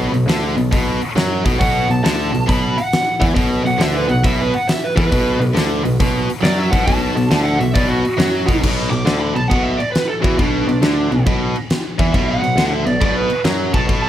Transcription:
Already playing: picked electric bass B1, distorted electric guitar B2
0.11 picked electric bass B1, distorted electric guitar B2, open hi-hat
0.26 picked electric bass D2, distorted electric guitar D3, snare, open hi-hat
0.56 picked electric bass B1, distorted electric guitar B2, open hi-hat
0.71 picked electric bass B1, distorted electric guitar B2, kick, open hi-hat
1.01 open hi-hat
1.16 picked electric bass F#2, distorted electric guitar F#3, snare, open hi-hat
1.45 picked electric bass B1, distorted electric guitar B2, kick, open hi-hat
1.60 picked electric bass B1, distorted electric guitar B2, lead electric guitar F#5, kick, open hi-hat
1.90 picked electric bass B1, distorted electric guitar B2, lead electric guitar A5, open hi-hat
2.04 picked electric bass D2, distorted electric guitar D3, lead electric guitar A5, snare, open hi-hat
2.33 picked electric bass B1, distorted electric guitar B2, open hi-hat
2.47 picked electric bass B1, distorted electric guitar B2, lead electric guitar B5, kick, open hi-hat
2.77 lead electric guitar F#5, open hi-hat
2.93 snare, open hi-hat
3.20 picked electric bass E2, distorted electric guitar E3, kick, open hi-hat
3.35 picked electric bass B1, distorted electric guitar B2, kick, open hi-hat
3.64 picked electric bass B1, distorted electric guitar B2, lead electric guitar F#5, open hi-hat
3.79 picked electric bass D2, distorted electric guitar D3, lead electric guitar E5, snare, open hi-hat
3.94 lead electric guitar B4
4.09 picked electric bass B1, distorted electric guitar B2, lead electric guitar F#5, open hi-hat
4.23 picked electric bass B1, distorted electric guitar B2, lead electric guitar E5, kick, open hi-hat
4.39 lead electric guitar B4
4.54 lead electric guitar F#5, open hi-hat
4.69 lead electric guitar E5, snare, open hi-hat
4.84 lead electric guitar B4
4.96 picked electric bass E2, distorted electric guitar E3, lead electric guitar B4, kick, open hi-hat
5.11 picked electric bass B1, distorted electric guitar B2, kick, open hi-hat
5.40 picked electric bass B1, distorted electric guitar B2, open hi-hat
5.54 picked electric bass D2, distorted electric guitar D3, snare, open hi-hat
5.84 picked electric bass B1, distorted electric guitar B2, open hi-hat
6.00 picked electric bass B1, distorted electric guitar B2, kick, open hi-hat
6.30 open hi-hat
6.42 picked electric bass F#2, distorted electric guitar F#3, lead electric guitar D5, snare, open hi-hat
6.58 lead electric guitar E5
6.70 picked electric bass B1, distorted electric guitar B2, lead electric guitar F#5, kick, open hi-hat
6.85 picked electric bass B1, distorted electric guitar B2, lead electric guitar A5, kick, open hi-hat
7.15 picked electric bass B1, distorted electric guitar B2, open hi-hat
7.30 picked electric bass D2, distorted electric guitar D3, snare, open hi-hat
7.44 lead electric guitar F#5
7.59 picked electric bass B1, distorted electric guitar B2, lead electric guitar E5, open hi-hat
7.74 picked electric bass B1, distorted electric guitar B2, lead electric guitar D5, kick, open hi-hat
7.88 lead electric guitar F#4
8.05 open hi-hat
8.18 picked electric bass F#2, distorted electric guitar F#3, snare, open hi-hat
8.47 picked electric bass B1, distorted electric guitar B2, kick, open hi-hat
8.62 picked electric bass B1, distorted electric guitar B2, kick, crash
8.90 picked electric bass B1, distorted electric guitar B2, lead electric guitar D6, crash
9.05 picked electric bass D2, distorted electric guitar D3, snare, crash
9.19 lead electric guitar B5
9.35 picked electric bass B1, distorted electric guitar B2, lead electric guitar A5, crash
9.48 picked electric bass B1, distorted electric guitar B2, lead electric guitar F#5, kick, crash
9.63 lead electric guitar E5
9.77 lead electric guitar D5, crash
9.92 lead electric guitar B4, snare, crash
10.07 lead electric guitar A4
10.22 picked electric bass E2, distorted electric guitar E3, lead electric guitar F#4, kick, crash
10.38 picked electric bass B1, distorted electric guitar B2, lead electric guitar D4, kick, crash
10.67 picked electric bass B1, distorted electric guitar B2, crash
10.81 picked electric bass D2, distorted electric guitar D3, snare, crash
11.11 picked electric bass B1, distorted electric guitar B2, crash
11.26 picked electric bass B1, distorted electric guitar B2, kick, crash
11.56 crash
11.70 snare, crash
11.99 picked electric bass E2, distorted electric guitar E3, kick, crash
12.13 picked electric bass B1, distorted electric guitar B2, lead electric guitar E5, kick, crash
12.29 lead electric guitar F#5
12.42 picked electric bass B1, distorted electric guitar B2, crash
12.56 picked electric bass D2, distorted electric guitar D3, snare, crash
12.72 lead electric guitar E5
12.85 picked electric bass B1, distorted electric guitar B2, lead electric guitar D5, crash
13.01 picked electric bass B1, distorted electric guitar B2, lead electric guitar D5, kick, crash
13.16 lead electric guitar B4
13.30 crash
13.44 picked electric bass F#2, distorted electric guitar F#3, snare, crash
13.74 picked electric bass B1, distorted electric guitar B2, lead electric guitar A5, kick, crash
13.88 picked electric bass B1, distorted electric guitar B2, kick, crash
14.02 lead electric guitar A5

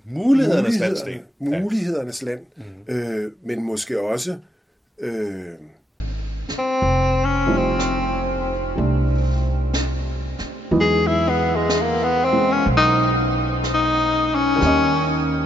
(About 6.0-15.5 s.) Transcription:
Already playing: upright bass G#1, grand piano C#3 E3 G#3 D#4 B4
6.49 muted upright bass stroke, snare
6.59 tenor saxophone C4
6.82 upright bass F1, brush sweep
7.24 tenor saxophone C#4
7.46 grand piano F3 G3 A3 C4 D#4
7.58 tenor saxophone C4
7.79 brush sweep, snare, hi-hat pedal
8.75 upright bass C2, grand piano G3 A3 D4, brush sweep
9.73 brush sweep, snare, hi-hat pedal
10.39 muted upright bass stroke, snare
10.71 upright bass E2, grand piano E3 F#3 G#3 B3 D#4, brush sweep
10.81 tenor saxophone G#4
11.07 tenor saxophone E4
11.29 tenor saxophone B3
11.56 tenor saxophone G#3
11.69 brush sweep, snare, hi-hat pedal
11.82 tenor saxophone A#3
12.04 tenor saxophone B3
12.25 tenor saxophone C4
12.33 grand piano G#3 B3 C#4 G#4
12.52 tenor saxophone C#4
12.66 upright bass B1, brush sweep
12.77 tenor saxophone D#4
13.64 brush sweep, snare, hi-hat pedal
13.74 tenor saxophone D#4
14.35 tenor saxophone C#4
14.56 grand piano D#3 G3
14.61 upright bass D#2, grand piano A#3 C#4, brush sweep, snare
14.67 grand piano D#5

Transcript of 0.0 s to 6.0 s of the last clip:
Mulighedernes land, Sten. Ja. Mulighedernes land, mm. øh, men måske også øh,